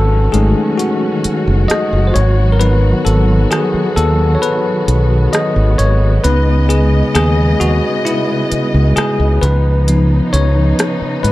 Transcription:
Already playing: G#1 D#3 F#3 C#4 F#4 A4 B4
0.32 G#1 G#3 A3 D#4 G#4, closed hi-hat
0.78 F#4, closed hi-hat
1.24 muted fingered electric bass stroke, closed hi-hat
1.47 F#1
1.68 D#5, cross-stick, closed hi-hat
1.93 F#1
2.07 C5
2.14 G#1 B3 C#5, closed hi-hat
2.52 A#4
2.60 F#3 B3 D#4 B4, closed hi-hat
3.05 G#1 A4, closed hi-hat
3.51 G#4, cross-stick, closed hi-hat
3.74 muted fingered electric bass stroke
3.96 D#2 A4, closed hi-hat
4.35 C#5
4.42 B4, closed hi-hat
4.88 B1, closed hi-hat
5.33 D#5, cross-stick, closed hi-hat
5.56 G#1
5.78 G#1 C#5, closed hi-hat
6.24 C#2 C#3 G#3 B3 D#4 B4 D#5, closed hi-hat
6.69 G#4, closed hi-hat
7.15 D#2 G#4, cross-stick, closed hi-hat
7.60 D#2 F#4, closed hi-hat
8.05 E4, closed hi-hat
8.52 muted fingered electric bass stroke, closed hi-hat
8.74 C#2
8.96 G#4, muted fingered electric bass stroke, cross-stick, closed hi-hat
9.20 C#2
9.41 C#2 C#3 F3 D#4 B4, closed hi-hat
9.88 F3 B3 D#4, closed hi-hat
10.33 C#2 C#5, closed hi-hat
10.79 cross-stick, closed hi-hat
11.02 muted fingered electric bass stroke
11.23 G#2 B4, closed hi-hat

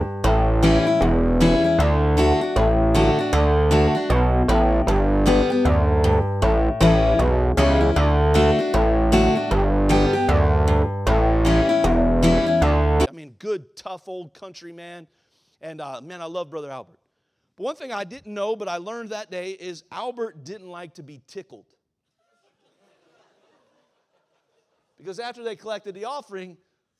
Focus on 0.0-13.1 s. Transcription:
Already playing: G2
0.24 A1 A2
0.62 E3 G3 C#4 E4
0.87 C#4 E4
1.01 E1 E2
1.40 E3 G3 C#4 E4
1.64 C#4 E4
1.79 D2 D3
2.17 D3 A3 D4 F#4
2.41 D4 F#4
2.56 A1 A2
2.94 D3 A3 D4 F#4
3.19 D4 F#4
3.33 D2 D3
3.71 D3 A3 D4 F#4
3.95 D4 F#4
4.10 B1 B2
4.48 A1 A2
4.87 G1 G2
5.26 D3 G3 B3 G4
5.50 B3 G4
5.65 D2 F#2
6.04 G2
6.42 A1 A2
6.80 A1 E3 G3 C#4 E4
7.19 B1 E2
7.57 C#2 E3 G3 C#4 E4
7.81 C#4 E4
7.96 D2 D3
8.34 D3 A3 D4 F#4
8.59 D4 F#4
8.74 A1 A2
9.12 D3 A3 D4 F#4
9.35 D4 F#4
9.51 G1 G2
9.89 D3 G3 B3 G4
10.13 B3 G4
10.29 D2 F#2
10.68 G2
11.07 A1 A2
11.45 E3 G3 C#4 E4
11.69 C#4 E4
11.84 E1 E2
12.23 E3 G3 C#4 E4
12.46 C#4 E4
12.61 D2 D3
13.00 D3 A3 D4 F#4

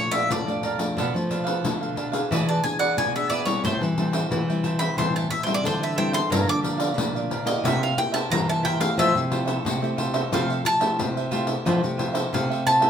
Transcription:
Already playing: A#2 F3 A3 D4 C#5
0.11 D5 E5 F5 A5, pandeiro
0.30 F2 A2 D5, pandeiro
0.47 F3 A3 D4 D5 F5 A5, pandeiro
0.63 A#4 D5 F5 A5, pandeiro
0.78 F3 A3 D4 D5 F5 A5, pandeiro
0.97 B2 D4 A4 B4 F5, pandeiro
1.15 F3 A3 D4, muted cavaquinho stroke, pandeiro
1.29 D4 A4 B4 F5, pandeiro
1.44 A4 B4 F5, pandeiro
1.64 B2 D3 F3 A3 D4, pandeiro
1.81 A4 B4 F5, pandeiro
1.96 D4 A4 B4 F5, pandeiro
2.12 B3 D4 G#4 A4 B4 F5, pandeiro
2.31 E3 E4 G#4 B4 D5, pandeiro
2.48 G#4 B4 D5 A5, pandeiro
2.64 B3 D4 G#4 G#5, muted cavaquinho stroke, pandeiro
2.79 G#4 B4 D5 F#5, pandeiro
2.97 B2 G#5, pandeiro
3.15 B3 D4 G#4 B4 D5 E5, pandeiro
3.30 E4 G#4 B4 D5, pandeiro
3.46 G3 C4 E4 G#4 B4 C#5 D5, pandeiro
3.65 A2 A4 C5 E5 G5, pandeiro
3.81 E3 G3 C4 E4, muted cavaquinho stroke, pandeiro
3.98 G3 C4 E4 A4 C5 E5 G5, pandeiro
4.13 C5 E5 G5, pandeiro
4.32 E3, pandeiro
4.49 G3 C4 E4 C5 E5 G5, pandeiro
4.63 A4 C5 E5 G5, pandeiro
4.79 C5 E5 G5 B5, pandeiro
4.97 A2 E3 G3 C4 E4 A4 C5 E5 G5 C6, pandeiro
5.15 C5 E5 G5 A5, pandeiro
5.30 E5, muted cavaquinho stroke, pandeiro
5.43 G3 C4 E4 C5 E5 G5, pandeiro
5.48 C5
5.54 D5
5.63 D3 E3 C5, pandeiro
5.81 C5 E5 G5, pandeiro
5.96 G3 C4 E4 A4 C5 E5 G5, pandeiro
6.12 C5 E5 G5 C6, pandeiro
6.30 G2 F3 A#3 D4 G4 A#4 D5 F5 A#5, pandeiro
6.47 D3 D6, muted cavaquinho stroke, pandeiro
6.62 F3 A#3 D4 G4 A#4 D5 F5, pandeiro
6.77 A#4 D5 F5, pandeiro
6.97 A#2 D3 F3 A#3 D4, pandeiro
7.15 A#4 D5 F5, pandeiro
7.30 G4 A#4 D5 F5, pandeiro
7.45 A#3 E4 G4 A#4 D5 D#5 F5, pandeiro
7.64 C3 E4 A#4 C5 E5, pandeiro
7.83 A#4 C5 E5 F5, pandeiro
7.97 A#3 E4 G4 G5, muted cavaquinho stroke, pandeiro
8.12 A#4 C5 E5 A5, pandeiro
8.30 G2 E3 A#3 E4 G4 A#5, pandeiro
8.49 A#4 C5 E5 A5, pandeiro
8.63 E4 A#4 C5 E5 G5, pandeiro
8.79 A3 E4 G4 A#4 C5 E5 F5, pandeiro
8.98 F3 F4 A4 C5 E5, pandeiro
9.15 C3, pandeiro
9.31 A3 E4 F4 G4 A4 C5 E5, pandeiro
9.45 A4 C5 E5, pandeiro
9.65 C3, pandeiro
9.82 A3 E4 G4 A4 C5 E5, pandeiro
9.97 F4 A4 C5 E5, pandeiro
10.14 A4 C5 E5, pandeiro
10.31 C3 F3 A3 F4 G4 A4 C5 E5 F5, pandeiro
10.50 A4 C5 E5, pandeiro
10.64 A5, muted cavaquinho stroke, pandeiro
10.80 A3 E4 G4 A4 C5 E5, pandeiro
10.99 C3, pandeiro
11.17 A4 C5 E5, pandeiro
11.31 A3 E4 F4 G4 A4 C5 E5, pandeiro
11.47 A4 C5 E5, pandeiro
11.65 F3 F4 A4 C5 E5, pandeiro
11.83 C3 A3 E4 G4, muted cavaquinho stroke, pandeiro
11.97 F4 A4 C5 E5, pandeiro
12.13 A4 C5 E5, pandeiro
12.33 C3 A3 G4 F5, pandeiro
12.49 A4 C5 E5, pandeiro
12.65 F4 A4 C5 E5 A5, pandeiro
12.80 A3 E4 G4 A4 C5 E5, pandeiro

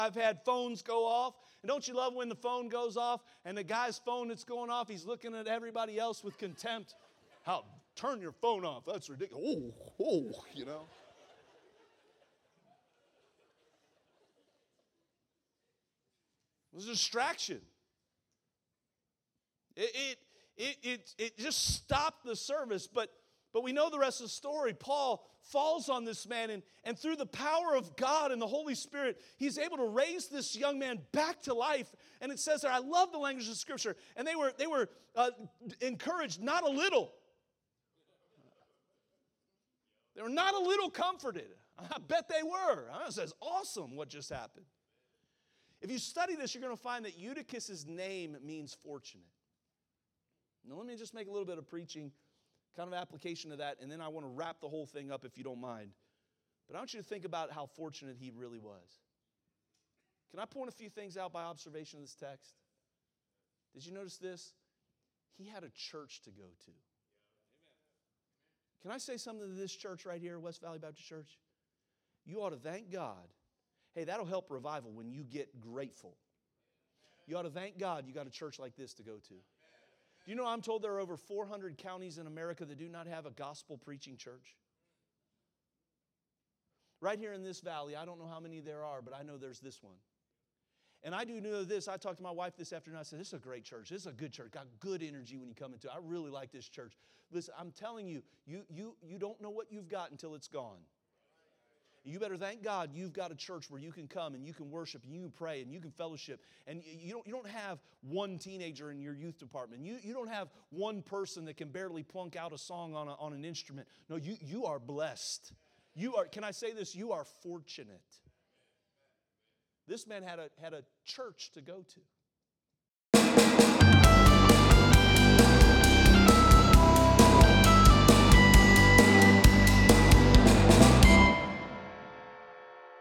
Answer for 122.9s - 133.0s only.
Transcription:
123.14 snare
123.37 snare
123.59 snare
123.81 G5, mid tom
123.93 mid tom
124.04 G1 G2 E5, kick, ride
124.26 G1 D3 D5, kick, ride
124.45 G1 G3 D5, ride
124.50 snare
124.70 G1 B3 F5, kick, ride
124.92 G1 G4 G5, kick, ride
125.15 G1 B3, ride
125.37 B1 G4, snare, ride
125.60 C1 C2, kick, ride
125.81 C1 C2 G5, ride
126.06 G2, kick, ride
126.15 F5
126.27 C1 G2 E5, snare, ride
126.51 C1 C3, kick, ride
126.73 C1 E4, kick, ride
126.95 C1 C3, ride
127.19 C1 E4, snare, ride
127.41 G1 G2 G5, kick, ride
127.64 G1 G2 E5, ride
127.85 G1 D3, kick, ride
127.90 D5
128.08 G1 G3, snare, ride
128.12 D5
128.31 G1 B3 B5, kick, ride
128.53 G1 G4, kick, ride
128.76 G1 B3, ride
128.98 G2 G4, snare, ride
129.22 D4, ride
129.44 G1 G2, kick, ride
129.67 D3, ride
129.88 G1 G3, snare, ride
130.11 G1 B3, kick, ride
130.34 G1 G4, kick
130.46 snare
130.57 G1 B3
130.69 snare
130.78 B1 G4, snare
131.02 C1 C2 G2 C3 G3 E4 C6, kick, crash

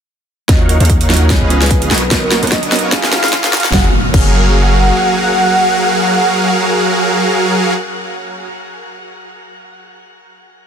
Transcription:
0.48 D#2 F3 A#3 C#4 D#4 F#4 A#4 C#5 D#5 F5 F#5, kick, snare, closed hi-hat, riser
0.69 D#5, closed hi-hat
0.79 D#2 F3 A#3 C#4 D#4 G#4 A#4 C#5 F5 F#5, closed hi-hat
0.85 closed hi-hat
0.90 kick, closed hi-hat
1.01 closed hi-hat
1.09 F3 A#3 C#4 D#4 F#4, snare, closed hi-hat
1.14 closed hi-hat
1.17 closed hi-hat
1.29 F3 B3 C#4 D#4 G#4 C#5, kick, snare, closed hi-hat
1.41 C#2 C#4 G#4 B4 D#5 F5
1.49 F3 B3 C#4 D#4 G#4, closed hi-hat
1.62 B4, snare, closed hi-hat
1.66 closed hi-hat
1.71 kick, closed hi-hat
1.81 F3 B3 C#4 D#4 G#4, closed hi-hat
1.91 B1 B3 F#4 A#4 B4 C#5 D#5, snare, closed hi-hat
1.95 closed hi-hat
1.98 closed hi-hat
2.10 B1 F#3 B3 C#4 D#4 F#4 A#4 C#5 D#5, kick, snare, closed hi-hat
2.22 A#4
2.31 snare, closed hi-hat
2.42 B1 F#3 B3 C#4 D#4 F#4 A#4 B4 C#5 D#5, closed hi-hat
2.47 closed hi-hat
2.52 D#5, kick, snare, closed hi-hat
2.63 closed hi-hat
2.71 F#3 B3 C#4 D#4 A#4, snare, closed hi-hat
2.76 closed hi-hat
2.79 closed hi-hat
2.83 F5
2.91 F#3 A#3 C#4 F4 G#4, kick, snare, closed hi-hat
3.03 F#1 F#3 F#4 G#4 A#4 F5, snare
3.12 F#3 A#3 C#4 F4 G#4, snare, closed hi-hat
3.24 snare, closed hi-hat
3.28 closed hi-hat
3.33 kick, snare, closed hi-hat
3.43 F#3 A#3 C#4 F4 G#4, snare, closed hi-hat
3.53 F#1 F#3 F#4 G#4 A#4 F5, snare, closed hi-hat
3.57 closed hi-hat
3.60 closed hi-hat
3.64 snare
3.70 F#1 F#3 A#3 C#4 F#4 G#4 A#4 F5 F#5, kick, snare, impact
3.75 G#4 F5
4.11 F#1 F#3 A#3 C#4 F#4 G#4 A#4 F5 F#5, kick, crash
4.15 G#4 C#5

